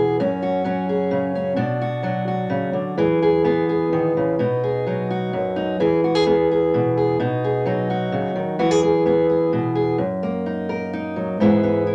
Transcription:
Already playing: B2 E3 B3 G#4
0.20 F#2 C#4
0.42 F#4
0.64 F#3 C#4
0.89 G#4
1.11 C#3
1.35 C#4
1.56 B2 D4
1.81 F#4
2.03 F#3 D4
2.28 F#4
2.50 C#3
2.73 D3
2.98 E3 G#4
3.22 G#4
3.44 B3 G#4
3.69 G#4
3.93 D#3
4.17 C#3
4.39 B2 D#4
4.64 G#4
4.87 F#3 D#4
5.11 F#4
5.33 F#2
5.56 D#4
5.80 E3 G#4
6.04 F#4
6.15 G#4
6.26 B3 G#4
6.51 G#4
6.74 B2
6.97 G#4
7.20 B2 D#4
7.44 G#4
7.66 F#3 D#4
7.90 F#4
8.12 C#3
8.36 D#3
8.59 E3 F#4
8.71 G#4
8.83 G#4
9.06 B3 G#4
9.30 G#4
9.53 B2
9.75 G#4
9.98 F#2
10.23 A#3
10.46 D#4
10.69 A#4
10.93 D#4
11.16 F#3
11.40 G#2 E3 B3 E4 G#4
11.63 B3
11.87 E4

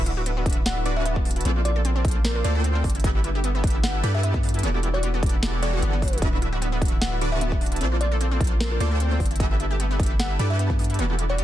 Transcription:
Already playing: D1 D3 B3 D4 E4 F#4 A4 B4 E5
0.06 E4, closed hi-hat
0.17 F#4
0.26 B3, closed hi-hat
0.37 B3
0.46 D1 D4 F#4 B4 E5, kick, closed hi-hat
0.50 closed hi-hat
0.53 closed hi-hat
0.57 E4
0.66 B3 F#5, snare, closed hi-hat
0.77 E4
0.86 D3 D4 E4 F#4 B4 D5, closed hi-hat
0.96 D3 D4 F#4 B4 E5 A5
1.05 B3 E5, closed hi-hat
1.16 B3, kick
1.25 D4, open hi-hat
1.31 closed hi-hat
1.36 E4, closed hi-hat
1.41 closed hi-hat
1.45 A#1 A#3 C4 D4 F4 A4 C5 D5, closed hi-hat
1.56 F4
1.65 F4 D5, closed hi-hat
1.76 A4
1.85 C4, closed hi-hat
1.96 C4
2.05 A#1 A#3 D4 F4 A4 C5 D5, kick, closed hi-hat
2.08 closed hi-hat
2.11 closed hi-hat
2.15 F4
2.25 C4 A#4, snare, closed hi-hat
2.35 F4 A#4
2.44 D2 A#3 F4 A4 C5 D5, closed hi-hat
2.55 A#3 F4 A4 C5 G5
2.64 C4, closed hi-hat
2.75 C4
2.84 G1 G3 D4 E4 A4 B4, kick, open hi-hat
2.90 closed hi-hat
2.95 E4, closed hi-hat
3.00 closed hi-hat
3.04 G3 B3 G4 A4 B4 E5, kick, closed hi-hat
3.15 E4
3.24 E4, closed hi-hat
3.35 G4
3.44 B3, closed hi-hat
3.55 B3
3.64 G1 D4 G4 A4 B4 E5, kick, closed hi-hat
3.67 closed hi-hat
3.70 closed hi-hat
3.75 E4
3.84 B3 F#5, snare, closed hi-hat
3.95 E4
4.04 G2 G3 E4 G4 A4 B4 D5, closed hi-hat
4.14 G3 G4 A4 B4 E5 A5
4.23 B3 E5, closed hi-hat
4.34 B3, kick
4.43 D4, open hi-hat
4.49 closed hi-hat
4.54 E4, closed hi-hat
4.59 closed hi-hat
4.63 E1 E3 G3 B3 D4 F#4 G4 A4 D5 F#5, closed hi-hat
4.74 E4
4.83 E4, closed hi-hat
4.94 F#4 D5
5.03 B3, closed hi-hat
5.14 B3
5.23 E1 E3 B3 D4 F#4 G4 A4 D5, kick, closed hi-hat
5.26 closed hi-hat
5.29 closed hi-hat
5.34 E4
5.43 B3, snare, closed hi-hat
5.53 E4
5.62 E3 B3 E4 F#4 G4 A4 C#5 D5, closed hi-hat
5.73 E3 B3 F#4 G4 A4 F#5
5.82 G1 B3, closed hi-hat
5.93 B3
6.02 F#1 D4, kick, open hi-hat
6.08 closed hi-hat
6.13 E4, closed hi-hat
6.18 closed hi-hat
6.22 D1 D3 B3 D4 E4 F#4 A4 B4 E5, kick, closed hi-hat
6.33 E4
6.42 E4, closed hi-hat
6.53 F#4
6.62 B3, closed hi-hat
6.72 B3
6.82 D1 D3 D4 F#4, kick, closed hi-hat
6.85 closed hi-hat
6.88 E4, closed hi-hat
7.01 B3 F#5, snare, closed hi-hat
7.12 E4
7.21 D3 D4 E4 F#4 B4 D5, closed hi-hat
7.32 D3 D4 F#4 B4 E5 A5
7.41 B3 E5, closed hi-hat
7.52 B3, kick
7.61 D4, open hi-hat
7.66 closed hi-hat
7.72 E4, closed hi-hat
7.76 closed hi-hat
7.81 A#1 A#3 C4 D4 F4 A4 C5 D5, closed hi-hat
7.92 F4
8.01 F4 D5, closed hi-hat
8.12 A4
8.21 C4, closed hi-hat
8.31 C4
8.40 A#1 A#3 D4 F4 A4 C5 D5, kick, closed hi-hat
8.44 closed hi-hat
8.47 closed hi-hat
8.51 F4
8.60 C4 A#4, snare, closed hi-hat
8.71 F4 A#4
8.80 D2 A#3 F4 A4 C5 D5, closed hi-hat
8.91 A#3 F4 A4 C5 G5
9.00 C4, closed hi-hat
9.11 C4
9.20 G1 G3 D4 E4 A4 B4, kick, open hi-hat
9.26 closed hi-hat
9.31 E4, closed hi-hat
9.36 closed hi-hat
9.40 G3 B3 G4 A4 B4 E5, kick, closed hi-hat
9.51 E4
9.60 E4, closed hi-hat
9.71 G4
9.80 B3, closed hi-hat
9.91 B3
10.00 G1 D4 G4 A4 B4 E5, kick, closed hi-hat
10.03 closed hi-hat
10.06 closed hi-hat
10.11 E4
10.20 B3 F#5, snare, closed hi-hat
10.30 E4
10.39 G2 G3 E4 G4 A4 B4 D5, closed hi-hat
10.50 G3 G4 A4 B4 E5 A5
10.59 B3 E5, closed hi-hat
10.70 B3, kick
10.79 D4, open hi-hat
10.84 closed hi-hat
10.90 E4, closed hi-hat
10.94 closed hi-hat
10.99 E1 E3 G3 B3 D4 F#4 G4 A4 D5 F#5, closed hi-hat
11.10 E4
11.19 E4, closed hi-hat
11.29 F#4 D5
11.38 B3, closed hi-hat

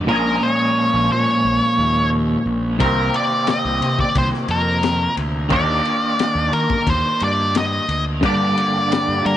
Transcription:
0.07 A#1 A#2 F3 G#3 C#4 G#4 A#4
0.43 C#5
0.94 A#1
1.11 A#2 C#5
1.45 A#1
1.78 D#2
2.46 A#1
2.79 C2 C3 D#3 A#3 C4 G4 A#4, kick, ride
3.14 D5, ride
3.47 D#5, snare, ride
3.65 C2
3.81 C3, ride
3.99 D5, kick
4.15 C2 C5, kick, ride
4.33 snare
4.48 F2 A#4, ride
4.83 snare, ride
5.17 D2, ride
5.49 D#2 D#3 A#3 D4 D5, kick, ride
5.53 G4
5.85 ride
6.19 snare, ride
6.35 D#2
6.51 D#3 A#4, ride
6.70 kick
6.87 D#2 C5, kick, ride
7.20 G2 D5, ride
7.55 D#5, snare, ride
7.88 D2, ride
8.21 G2 D3 G3 A#3 D4 G4, kick, ride
8.26 D5
8.57 ride
8.92 snare, ride
9.08 G2
9.25 G3 A#4, ride

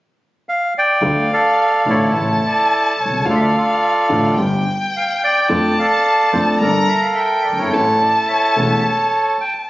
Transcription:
0.49 F5
0.78 D5 G5
1.01 D2 D3 F3 A3 F4 F5
1.33 A4 D5 F5
1.86 A1 A2 D3 F3 A3 E4 F4 A4 C#5
2.13 A1 A2 C#3 E3 A3 E4 A5
2.45 A4 D5
2.98 C2 C#5
3.05 B1
3.12 C2
3.19 C#2
3.25 D2 D3 F3 A3 F4 F5
3.29 F4 A4 D5
3.35 E5
3.41 D5
3.57 F4 A4 D5
4.09 A1 A2 D3 F3 A3 F4
4.37 G1 G2 D3 G3 B3 G4 G5
4.96 F5
5.23 D5 G5
5.49 F2 F3 A3 D4 A4 A5
5.79 A4 D5 F5
6.33 F2 F3 A3 D4 A4 C5
6.61 G1 G2 G3 A#3 D4 A4 A#4 D5 A#5
6.89 E5
7.01 F5
7.15 E5 G5
7.44 G1 D5
7.52 F#1
7.58 G1 E4 A4 C#5
7.66 G#1
7.73 A1 A2 E3 A3 C#4 A4 A5
8.00 D5
8.28 A4 C#5 E5
8.56 E1 E2 E3 A3 C#4 A4
9.41 G5

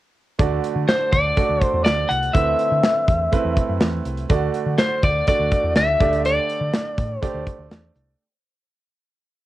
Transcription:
0.39 D2 D3 A3 D4 F#4 D5, kick, closed hi-hat
0.64 closed hi-hat
0.76 D3
0.89 C5, snare, closed hi-hat
1.12 D2 D5, kick, closed hi-hat
1.37 A3 D4 F#4 D5, kick, closed hi-hat
1.49 D2
1.61 C5, kick, closed hi-hat
1.74 E2
1.84 D2 D5, snare, closed hi-hat
2.09 C2 F#5, closed hi-hat
2.23 closed hi-hat
2.33 D2 D3 A3 C4 E4 B4 E5, kick, closed hi-hat
2.59 closed hi-hat
2.72 D3
2.83 snare, closed hi-hat
3.08 E2, kick, closed hi-hat
3.32 A3 C4 E4 B4, kick, closed hi-hat
3.45 E2
3.57 kick, closed hi-hat
3.69 F#2
3.80 E2, snare, closed hi-hat
4.05 C2, closed hi-hat
4.17 closed hi-hat
4.29 D2 D3 A3 D4 F#4 D5, kick, closed hi-hat
4.54 closed hi-hat
4.66 D3
4.78 C5, snare, closed hi-hat
5.03 D2 D5, kick, closed hi-hat
5.27 A3 D4 F#4 D5, kick, closed hi-hat
5.39 D2
5.52 kick, closed hi-hat
5.63 E2
5.76 D2 E5, snare, closed hi-hat
6.00 D2 D3 A3 D4 G4 D5, kick, closed hi-hat
6.13 closed hi-hat
6.25 D5, closed hi-hat
6.49 closed hi-hat
6.61 D3
6.74 snare, closed hi-hat
6.98 A2, kick, closed hi-hat
7.21 A3 D4 G4 C5 D5, kick, closed hi-hat
7.34 D2
7.47 kick, closed hi-hat
7.59 D2
7.71 E2, snare, closed hi-hat
7.96 C2, closed hi-hat

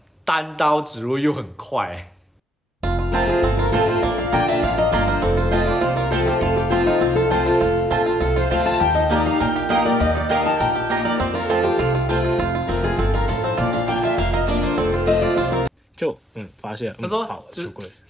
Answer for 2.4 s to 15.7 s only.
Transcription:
2.83 F1 F2 F4
2.99 F4
3.12 F3 A3 C4 F4 A#4 C5 A5
3.27 F4 G#4
3.42 G1 C3 C4 A4
3.57 F4 A#4
3.72 A1 F3 A3 C4 F4 A4 C5 A5
3.88 F4 C5
4.02 A#1 A#2 A#3 D5
4.18 D4 F5
4.32 A#1 D3 A#3 D4 F4 A#4 D5 G5 A#5
4.48 D4 E5
4.63 A1 F2 F4 F5
4.78 A#4 D#5
4.92 G1 D3 A#3 D4 F4 D5 A#5
5.08 A#4 C5
5.22 F1 F2 C4 A4
5.37 F4 C5
5.51 F3 A3 C4 F4 C5 D#5 A5
5.65 F4 D5
5.81 C2 C3 F4 C5
5.96 F4 A#4
6.10 F3 A3 C4 F4 A4 C5 A5
6.25 F4 G4
6.40 F1 F2 F4 A4
6.56 F4 G4
6.70 F3 A3 C4 F4 C5 A5
6.86 D#4 F4
7.01 C2 C3 C4 F4
7.15 F4 A4
7.30 F3 A3 C4 F4 C5 A5
7.46 C4 F4 A4
7.61 F1 F2 F4
7.90 A#1 F3 A3 C4 F4 C5 A5
8.06 C4 F4
8.20 C2 C3 F4 A4
8.36 F4 C5
8.50 D2 F3 A3 C4 F4 C5 F5 A5
8.66 F4 A5
8.80 D#2 D#3 G4 G5
8.95 D#4 D#5
9.10 A#3 D#4 G4 A#4 D5 D#5 A#5
9.26 D#4 F5
9.40 A#1 A#2 A#4 G5
9.56 G4
9.69 A#3 D#4 G4 A#4 D#5 F5 A#5
9.85 G4 A#4 D5
10.00 D#2 D#3 G4 D#5
10.15 D#4 D5
10.29 A#3 D#4 G4 A#4 D#5 F5 A#5
10.44 D#4 G4 A#4 A5
10.59 A#1 A#2 A#4 G5
10.76 G4
10.89 A#3 D#4 G4 A#4 D#5 A#5
11.04 A#4 D5
11.19 F2 C4 C5
11.34 F4 A#4
11.47 F3 A3 C4 F4 A4 C5 A5
11.51 C4 F4
11.63 C4 F4 G4
11.77 C2 C3 F4 A4
11.95 F4
12.09 F3 A3 C4 F4 C5 A5
12.25 F4
12.38 F1 F2 F4
12.55 F4
12.67 F1 F3 A3 C4 F4 A#4
12.83 F4 G#4
12.97 G1 G2 C4 A4
13.13 F4 A#4
13.28 A1 A2 F4 A4
13.44 C4 C5
13.57 A#1 A#2 F4 D5
13.73 D4 F5
13.88 D3 A#3 D4 F4 G5
14.03 F4 E5
14.18 F1 F2 A#3 F5
14.34 A#4 D#5
14.47 D3 A#3 D4 F4 D5
14.63 A#3 C5
14.77 F1 F2 C4 A4
14.92 F4 C5
15.06 F3 A3 C4 F4 D#5
15.22 F4 D5
15.36 C2 C3 F4 C5
15.52 C4 A#4

